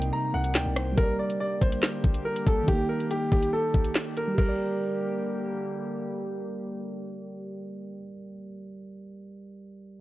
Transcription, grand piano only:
0.13 0.30 A#5 medium
0.34 0.52 F#5 medium
0.55 0.95 G5 medium
0.97 1.15 A#4 loud
1.19 1.37 D5 medium
1.40 1.58 D5 medium
1.61 2.21 C5 medium
2.25 2.43 A#4 medium
2.47 2.64 A4 medium
2.68 2.86 G4 loud
2.89 3.07 A#4 medium
3.11 3.28 G4 medium
3.32 3.50 G4 medium
3.53 4.13 A4 medium
4.17 4.35 A#4 medium
4.38 5.62 A#4 medium

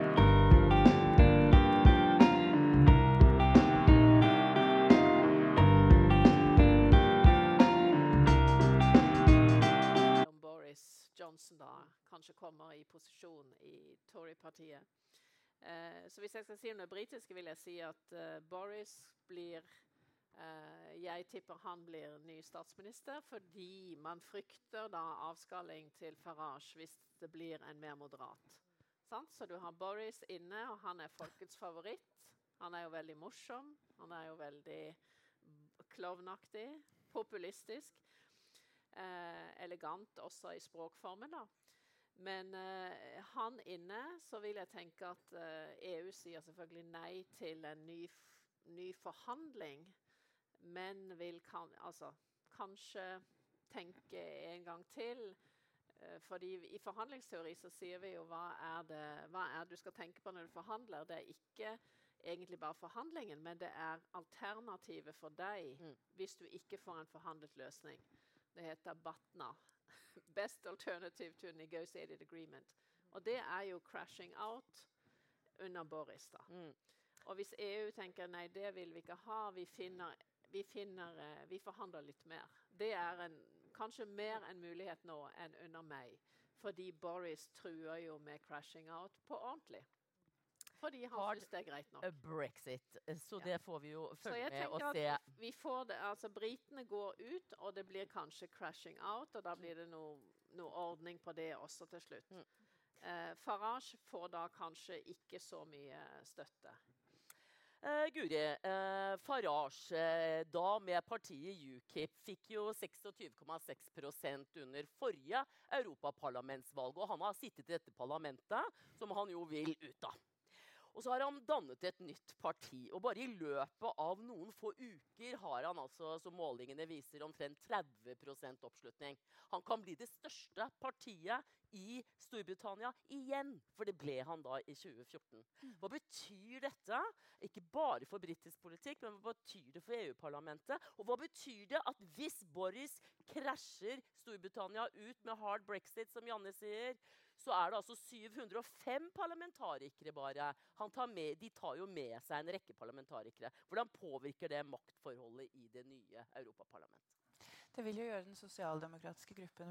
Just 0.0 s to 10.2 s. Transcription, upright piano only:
0.00 0.18 C2 medium
0.00 0.19 D#2 medium
0.00 0.18 C3 medium
0.00 0.18 D#3 medium
0.00 0.18 D#4 loud
0.17 1.51 G2 medium
0.51 1.86 F3 medium
0.85 2.52 D3 medium
1.19 2.87 A#3 medium
1.53 2.88 G2 medium
1.88 2.88 F3 medium
2.20 2.87 A#5 loud
2.53 2.87 D3 medium
2.86 4.20 C2 medium
3.20 4.54 C3 medium
3.54 5.22 D#2 medium
3.88 5.57 D#3 medium
4.22 5.57 C2 medium
4.56 5.57 C3 medium
4.90 5.57 D#4 loud
5.23 5.57 D#2 medium
5.57 6.91 G2 medium
5.90 7.25 F3 medium
6.25 7.91 D3 medium
6.58 8.27 A#3 medium
6.93 8.27 G2 medium
7.27 8.27 F3 medium
7.59 8.27 A#5 loud
7.92 8.26 D3 medium
8.26 9.60 C2 medium
8.60 9.94 C3 medium
8.94 10.25 D#2 medium
9.28 10.25 D#3 medium
9.62 10.25 C2 medium
9.95 10.25 C3 medium

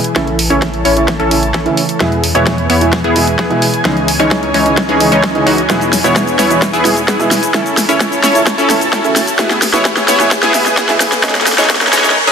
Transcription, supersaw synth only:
0.16 0.38 C#4 medium
0.16 0.38 E4 medium
0.16 0.38 A4 medium
0.50 0.82 C#4 medium
0.50 0.82 E4 medium
0.50 0.82 C#5 medium
0.85 1.07 C#4 medium
0.85 1.07 E4 medium
0.85 1.07 C#5 loud
1.20 1.42 C#4 medium
1.20 1.42 E4 medium
1.20 1.42 A4 loud
1.54 1.68 C#4 medium
1.54 1.68 E4 medium
1.54 1.68 A4 loud
2.00 2.23 B3 medium
2.00 2.23 E4 medium
2.00 2.23 G#4 medium
2.35 2.67 B3 medium
2.35 2.67 E4 medium
2.35 2.67 C#5 medium
2.70 2.92 B3 medium
2.70 2.92 E4 medium
2.70 2.92 C#5 loud
3.04 3.27 B3 medium
3.04 3.27 E4 medium
3.04 3.27 G#4 loud
3.39 3.53 B3 medium
3.39 3.53 E4 medium
3.39 3.53 G#4 loud
3.85 4.08 E3 medium
3.85 4.08 G#3 medium
3.85 4.08 C#4 medium
3.85 4.08 D#4 medium
3.85 4.08 G#4 medium
4.20 4.51 E3 medium
4.20 4.51 G#3 medium
4.20 4.51 C#4 medium
4.20 4.51 D#4 medium
4.20 4.51 C#5 medium
4.54 4.77 E3 medium
4.54 4.77 G#3 medium
4.54 4.77 C#4 medium
4.54 4.77 D#4 medium
4.54 4.77 C#5 loud
4.89 5.10 E3 loud
4.89 5.10 G#3 medium
4.89 5.10 C#4 medium
4.89 5.10 D#4 medium
4.89 5.10 G#4 loud
5.12 5.44 E3 medium
5.12 5.44 G#3 medium
5.12 5.44 C#4 medium
5.12 5.44 D#4 medium
5.12 5.44 C#5 medium
5.47 5.61 E3 loud
5.47 5.61 G#3 medium
5.47 5.61 C#4 medium
5.47 5.61 D#4 medium
5.47 5.61 F#4 loud
5.70 5.92 B3 medium
5.70 5.92 E4 medium
5.70 5.92 G#4 medium
6.04 6.36 B3 medium
6.04 6.36 E4 medium
6.04 6.36 C#5 medium
6.39 6.61 B3 medium
6.39 6.61 E4 medium
6.39 6.61 C#5 loud
6.73 6.96 B3 medium
6.73 6.96 E4 medium
6.73 6.96 G#4 loud
7.08 7.22 B3 medium
7.08 7.22 E4 medium
7.08 7.22 G#4 loud
7.54 7.77 C#4 medium
7.54 7.77 E4 medium
7.54 7.77 A4 medium
7.89 8.21 C#4 medium
7.89 8.21 E4 medium
7.89 8.21 C#5 medium
8.23 8.46 C#4 medium
8.23 8.46 E4 medium
8.23 8.46 C#5 loud
8.58 8.81 C#4 loud
8.58 8.81 E4 medium
8.58 8.81 A4 loud
8.93 9.07 C#4 medium
8.93 9.07 E4 medium
8.93 9.07 A4 loud
9.39 9.61 B3 medium
9.39 9.61 E4 medium
9.39 9.61 G#4 medium
9.74 10.05 B3 medium
9.74 10.05 E4 medium
9.74 10.05 C#5 loud
10.08 10.31 B3 medium
10.08 10.31 E4 medium
10.08 10.31 C#5 loud
10.43 10.65 B3 medium
10.43 10.65 E4 medium
10.43 10.65 G#4 loud
10.77 10.91 B3 medium
10.77 10.91 E4 medium
10.77 10.91 G#4 loud
11.23 11.46 E3 medium
11.23 11.46 G#3 medium
11.23 11.46 C#4 medium
11.23 11.46 D#4 medium
11.23 11.46 G#4 medium
11.58 11.90 E3 medium
11.58 11.90 G#3 medium
11.58 11.90 C#4 medium
11.58 11.90 D#4 medium
11.58 11.90 C#5 loud
11.93 12.15 E3 medium
11.93 12.15 G#3 medium
11.93 12.15 C#4 medium
11.93 12.15 D#4 medium
11.93 12.15 C#5 loud
12.27 12.31 E3 medium
12.27 12.31 G#3 medium
12.27 12.31 C#4 medium
12.27 12.31 D#4 medium
12.27 12.31 G#4 loud

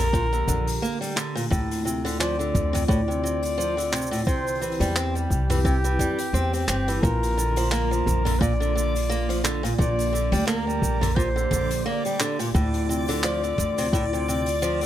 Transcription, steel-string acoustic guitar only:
0.13 0.24 A#2 loud
0.33 0.46 D3 medium
0.48 0.66 D3 medium
0.82 1.00 A#3 medium
1.01 1.15 G3 medium
1.16 1.34 D3 loud
1.35 1.44 A#2 loud
1.50 1.84 A2 loud
1.85 2.03 C3 medium
2.05 2.18 D3 loud
2.20 2.37 F3 loud
2.39 2.72 D3 medium
2.73 2.82 C3 medium
2.88 3.00 A2 loud
3.08 3.22 C3 medium
3.23 3.42 C3 medium
3.58 3.75 F3 loud
3.77 3.91 D3 medium
3.92 4.10 C3 loud
4.11 4.20 A2 medium
4.27 4.60 C3 loud
4.61 4.79 E3 medium
4.81 4.94 G3 medium
4.96 5.13 C4 loud
5.15 5.48 G3 medium
5.50 5.59 E3 medium
5.65 5.76 C3 loud
5.84 5.98 E3 medium
6.00 6.17 G3 medium
6.34 6.51 C4 loud
6.54 6.67 C4 medium
6.69 6.86 C4 medium
6.88 7.01 E3 medium
7.03 7.36 A#2 medium
7.37 7.55 D3 medium
7.57 7.70 F3 loud
7.72 7.89 A#3 medium
7.91 8.24 F3 medium
8.25 8.34 D3 medium
8.41 8.52 A#2 loud
8.60 8.74 D3 medium
8.75 8.94 D3 medium
9.10 9.27 A#3 loud
9.29 9.43 F3 medium
9.44 9.61 D3 loud
9.63 9.72 A#2 medium
9.78 10.12 A#2 medium
10.13 10.30 D3 medium
10.32 10.46 G3 medium
10.47 10.65 A#3 loud
10.67 11.00 G3 medium
11.01 11.10 D3 medium
11.16 11.27 A#2 loud
11.36 11.50 D3 medium
11.51 11.70 D3 medium
11.86 12.03 A#3 loud
12.06 12.19 G3 medium
12.20 12.38 D3 loud
12.39 12.48 A#2 medium
12.54 12.87 A2 loud
12.89 13.06 C3 medium
13.09 13.22 D3 loud
13.24 13.41 F3 loud
13.44 13.76 D3 medium
13.78 13.86 C3 medium
13.93 14.04 A2 loud
14.13 14.26 C3 medium
14.28 14.46 C3 medium
14.62 14.79 F3 loud
14.82 14.86 D3 medium

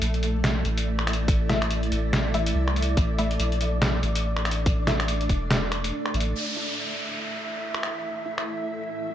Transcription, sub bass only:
0.01 0.64 A#1 loud
0.65 1.90 A1 loud
1.92 2.54 A1 medium
2.55 2.96 C2 loud
2.97 3.38 A1 loud
3.39 4.02 A#1 medium
4.03 5.28 A1 loud
5.29 5.92 E1 loud
6.14 6.34 A1 loud

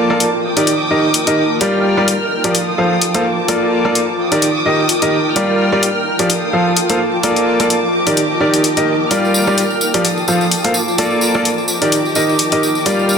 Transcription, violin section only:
0.00 0.43 A#3 medium
0.00 0.43 A5 medium
0.00 0.42 D6 medium
0.43 1.60 G5 medium
0.43 1.60 D6 medium
0.43 1.60 D#6 medium
1.61 2.54 A#4 medium
1.61 2.54 G5 medium
1.61 2.54 F6 medium
2.55 3.24 A4 medium
2.55 3.24 F5 medium
2.55 3.24 D#6 medium
3.25 4.18 A#3 medium
3.25 4.18 A5 medium
3.25 4.18 D6 medium
4.19 6.28 G5 medium
4.19 5.35 D6 medium
4.19 5.35 D#6 medium
5.36 6.29 A#4 medium
5.36 6.29 F6 medium
6.30 6.99 A4 medium
6.30 6.99 F5 medium
6.30 6.99 D#6 medium
7.00 7.93 A#3 medium
7.00 7.93 A5 medium
7.00 9.09 D6 medium
7.94 9.10 G4 medium
7.94 9.10 D#5 medium
9.11 10.04 A#4 medium
9.11 10.04 G5 medium
9.11 10.04 F6 medium
10.05 10.74 A4 medium
10.05 10.74 F5 medium
10.05 10.74 D#6 medium
10.75 11.68 A#3 medium
10.75 11.68 A5 medium
10.75 11.67 D6 medium
11.69 12.85 G4 medium
11.69 12.85 D#5 medium
11.69 12.85 D6 medium
12.86 13.18 A#4 medium
12.86 13.18 G5 medium
12.86 13.18 F6 medium

